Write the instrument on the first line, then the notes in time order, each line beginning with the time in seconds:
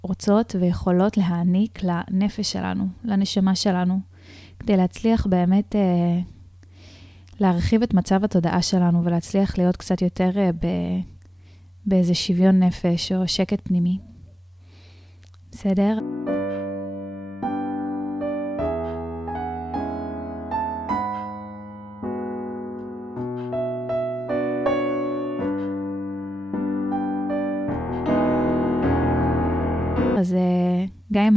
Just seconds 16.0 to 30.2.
grand piano
Already playing: B2 F#3 B3 D4 B4 E5 F#5
16.27 G2 B4 D5
17.42 G3 B3 D4 G5
18.21 D5
18.59 E2 G#4 E5
19.27 G#5
19.35 F#5
19.74 G#3 C#4 E4 G#5
20.51 A5
20.89 G#2 F#5 B5
22.03 G#3 B3 F#4
23.16 B2
23.53 E5
23.89 E5
24.28 B3 D4 F#4 D5
24.66 C#5
25.39 G2 D4 B4
26.53 G3 B3 D4
26.91 G5
27.30 D5
27.68 E1 E2
27.88 B2
28.06 E3 G#3 B3 D#4
28.27 B2
28.45 E3
28.63 B2
28.83 E1 E2 G#3 C#4
29.02 B2
29.20 E3
29.41 B2
29.59 E3
29.78 B2
29.96 G#1 G#2 D#3 F#3 B3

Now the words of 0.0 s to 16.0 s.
רוצות ויכולות להעניק לנפש שלנו, לנשמה שלנו, כדי להצליח באמת אה, להרחיב את מצב התודעה שלנו ולהצליח להיות קצת יותר אה, ב, באיזה שוויון נפש או שקט פנימי. בסדר?